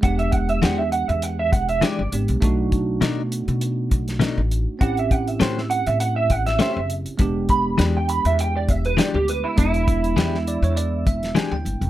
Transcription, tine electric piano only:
0.01 G#3 B3 D4 G4
2.12 G#3 B3 D4 G4
2.41 A3 D4 D#4 F#4
4.79 C4 C#4 E4
4.83 G4
7.18 G#3 B3 D4 G4
9.56 G#3 B3 D4 E4
10.48 D5
10.64 C#5
10.77 D5
11.07 E5
11.36 G#5
11.52 G5

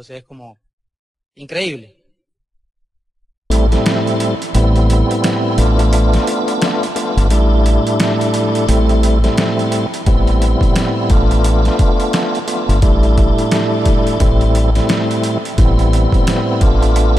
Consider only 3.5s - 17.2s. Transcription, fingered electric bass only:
Already playing: A1
4.55 A1
5.58 A1
7.17 G1
7.30 A1
8.68 A1
10.07 A1
11.10 A1
12.69 G1
12.82 A1
14.20 A1
15.58 A1
16.62 A1

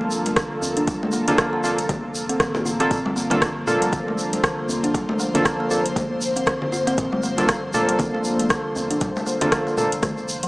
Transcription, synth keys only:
Already playing: A#3 D4 F4 A4
1.28 A#3 D4 F4 A4
1.64 A#3 D4 F4 A4
2.80 A#3 D4 F4 A4
3.31 A#3 D4 F4 A4
3.67 A#3 D4 F4 A4
5.35 A#3 D4 F4 A4
5.71 A#3 D4 F4 A4
7.38 A#3 D4 F4 A4
7.74 A#3 D4 F4 A4
9.42 A#3 D4 F4 A4
9.78 A#3 D4 F4 A4

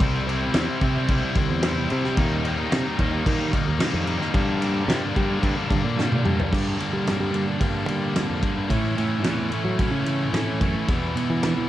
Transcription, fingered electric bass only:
0.00 C2
0.55 E2
0.82 C3
1.09 C2
1.36 C2
1.50 E2
1.92 C3
2.18 D#2
2.73 C3
2.99 D#2
3.26 D#3
3.68 D#2
3.93 F2
4.34 G2
4.88 C3
5.17 G3
5.43 G2
5.71 G2
5.85 A#2
6.25 G3
6.53 G2
6.93 G3
7.20 G3
7.60 G2
7.89 G3
8.30 F2
8.57 G2
8.70 A2
8.98 A2
9.25 E2
9.64 F#3
9.91 C#3
10.33 A2
10.61 F#2
10.88 E2
11.30 E3
11.57 E3

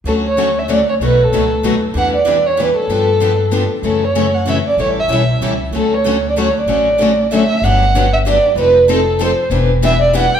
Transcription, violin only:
0.07 A4
0.26 C#5
0.59 E5
0.71 D5
0.89 C#5
1.05 B4
1.24 A4
1.98 F#5
2.15 D5
2.47 C#5
2.61 B4
2.77 A4
3.85 A4
4.04 C#5
4.34 F#5
4.49 E5
4.67 D5
4.81 C#5
4.99 E5
5.77 A4
5.94 C#5
6.29 D5
6.40 C#5
6.60 D5
7.34 E5
7.64 F#5
8.13 E5
8.28 D5
8.59 B4
8.91 A4
9.22 C5
9.85 E5
10.01 D5
10.17 F#5
10.35 G5

